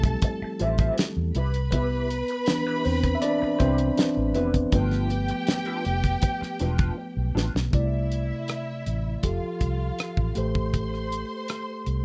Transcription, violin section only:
Already playing: A4 A5
1.35 B4 B5
4.73 G4 G5
7.73 E4 E5
9.24 F4 F5
10.36 C5 C6

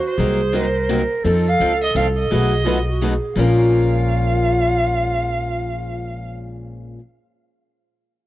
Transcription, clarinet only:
Already playing: F#4
0.18 G#4
0.55 A#4
1.24 A4
2.30 G#4
2.65 F4
2.82 G#4
2.90 F#4
3.02 G#4
3.39 F4

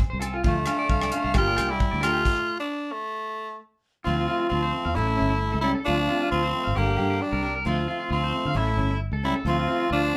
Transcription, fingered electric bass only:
0.13 C2
0.45 D2
0.90 C2
1.24 C2
1.35 G1
1.58 C2
1.93 D2
4.07 D2
4.52 D2
4.85 E2
4.96 A1
5.20 G1
5.54 C#2
5.88 D2
6.32 D2
6.67 G#1
6.77 G1
6.99 G2
7.32 C2
7.66 D2
8.10 D2
8.45 D3
8.55 A1
8.77 G1
9.12 C#2
9.45 D2
9.91 D2

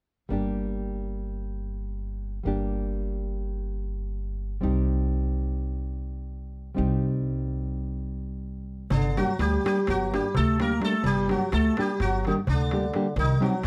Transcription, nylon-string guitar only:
0.29 G3 A#3 D4
0.33 G4
2.43 G3 A#3 D4
2.47 G4
4.61 G3 C4 D#4 G4
6.75 G3 C4 D#4 G4
9.17 G3 A#3 D4 G4
9.64 G3 A#3 D4 G4
10.13 G3 A#3 D4 G4
10.59 G3 A#3 D4 G4
10.80 G3 A#3 D4 G4
11.28 G3 A#3 D4 G4
11.78 G3 A#3 D4 G4
12.26 G3 A#3 D4 G4
12.72 G3 A#3 D4 G4
12.95 G3 A#3 D4 G4
13.40 G3 C4 D#4 G4

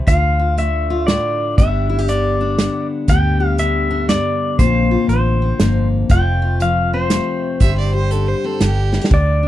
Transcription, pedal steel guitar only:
0.08 F5
0.59 E5
1.07 D5
1.58 E5
2.09 D5
3.09 G5
3.59 E5
4.09 D5
4.59 C5
5.09 C5
6.11 G5
6.62 F5
6.94 C5
9.14 D5

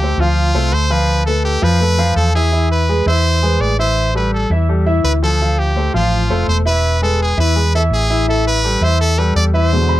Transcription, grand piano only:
0.02 A3 A4 C5
0.20 F3 F4 F5
0.54 A3 A4 C5
0.90 F3 F4 F5
1.27 A3 A4 B4
1.62 F3 F4 F5
1.80 A3 A4 B4
1.98 F3 F4 F5
2.35 E3 E4 E5
2.52 E3 E4 E5
2.89 G#3 G#4 B4
3.07 E3 E4 E5
3.43 G#3 G#4 B4
3.79 E3 E4 E5
4.15 G3 G4 A4
4.51 E3 E4 E5
4.69 G3 G4 A4
4.86 E3 E4 E5
5.23 F3 F4 F5
5.41 F3 F4 F5
5.76 A3 A4 C5
5.94 F3 F4 F5
6.30 A3 A4 C5
6.65 E3 E4 E5
7.02 G#3 G#4 B4
7.37 E3 E4 E5
7.56 G#3 G#4 B4
7.74 E3 E4 E5
8.10 E3 E4 E5
8.27 E3 E4 E5
8.64 G3 G4 A4
8.81 E3 E4 E5
9.18 G3 G4 A4
9.54 E3 E4 E5
9.72 B2 D3 G#3
9.89 B5

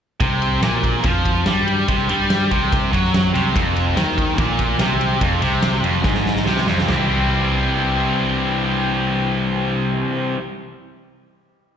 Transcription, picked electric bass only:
0.21 C2
0.62 A#1
1.04 F2
1.47 G2
1.89 C2
2.10 G2
2.51 C2
2.94 F#2
3.33 C2
3.55 F1
3.97 D#2
4.38 A#1
4.78 C2
5.21 F1
5.41 C2
5.82 F1
6.04 G#1
6.47 C2
6.68 F1
6.89 C2

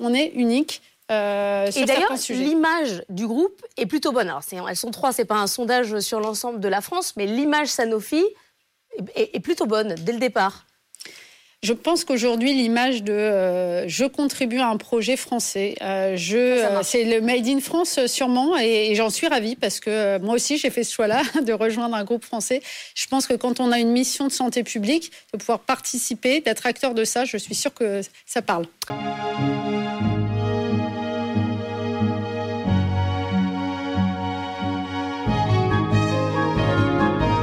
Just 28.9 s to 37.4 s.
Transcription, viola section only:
29.01 G#3
29.65 G#3
30.28 A#3
30.92 A#3
31.56 A#3
32.22 A#3
32.66 C#4
32.89 C#4
33.53 C#4
34.19 C#4
34.85 C#4
36.56 F4
37.21 D#4

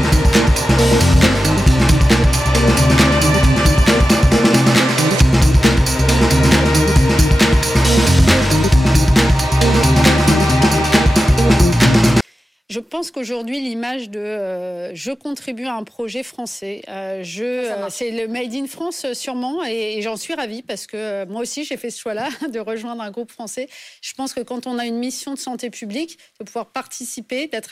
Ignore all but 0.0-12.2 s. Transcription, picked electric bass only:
Already playing: D2
0.69 C2
1.01 F2
1.23 G1
1.66 C2
2.46 C2
2.77 D2
4.23 C2
5.21 C2
5.99 C2
6.31 D2
7.75 C2
8.07 F2
8.29 G1
8.73 C2
9.52 C2
9.83 D2
11.28 C2
11.60 C2
11.73 A#1

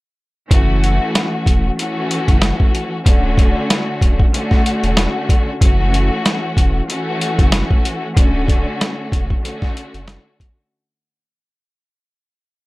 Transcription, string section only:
0.50 E3 A3 C#4 F#4
1.77 E3 A3 C#4 F#4
3.04 D3 A3 C#4 F#4
4.32 D3 A3 C#4 F#4
5.60 E3 A3 C#4 F#4
6.88 E3 A3 C#4 F#4
8.15 D3 A3 C#4 F#4
9.43 D3 A3 C#4 F#4

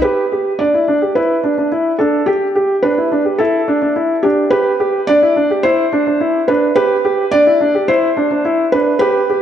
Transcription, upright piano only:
0.04 G4
0.32 G4
0.60 D4
0.74 E4
0.88 D4
1.02 G4
1.16 E4
1.44 D4
1.58 D4
1.72 E4
2.00 D4
2.28 G4
2.56 G4
2.84 D4
2.98 E4
3.12 D4
3.25 G4
3.40 E4
3.68 D4
3.82 D4
3.96 E4
4.24 D4
4.52 G4
4.80 G4
5.08 D4
5.22 E4
5.36 D4
5.51 G4
5.64 E4
5.93 D4
6.07 D4
6.20 E4
6.49 D4
6.76 G4
7.05 G4
7.33 D4
7.47 E4
7.61 D4
7.75 G4
7.89 E4
8.17 D4
8.31 D4
8.45 E4
8.73 D4
9.01 G4
9.30 G4

